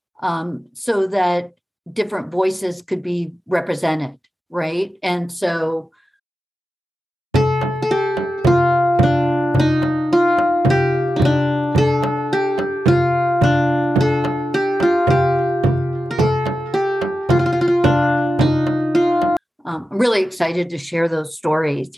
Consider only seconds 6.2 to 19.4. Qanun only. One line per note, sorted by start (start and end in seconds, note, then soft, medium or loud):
7.35 7.82 A4 medium
7.82 9.01 A4 medium
7.91 9.16 G4 medium
8.47 9.82 F4 medium
9.03 9.65 D4 medium
9.59 11.04 D#4 medium
10.13 11.47 F4 medium
10.70 11.96 G4 medium
11.16 11.31 D#4 soft
11.25 12.74 D4 medium
11.78 12.96 A4 medium
12.33 13.58 G4 medium
12.88 14.23 F4 medium
13.43 14.93 D4 medium
14.01 15.19 A4 medium
14.54 15.10 G4 medium
14.83 16.17 F4 medium
15.10 16.36 G4 medium
16.11 16.25 A#4 medium
16.19 17.38 A4 medium
16.74 17.99 G4 medium
17.30 17.39 F4 medium
17.39 17.45 F4 medium
17.46 17.52 F4 medium
17.53 17.61 F4 soft
17.61 17.67 F4 medium
17.68 18.94 F4 medium
17.84 18.47 D4 medium
18.41 19.37 D#4 medium
18.95 19.37 F4 medium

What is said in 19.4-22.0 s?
um, I'm really excited to share those stories.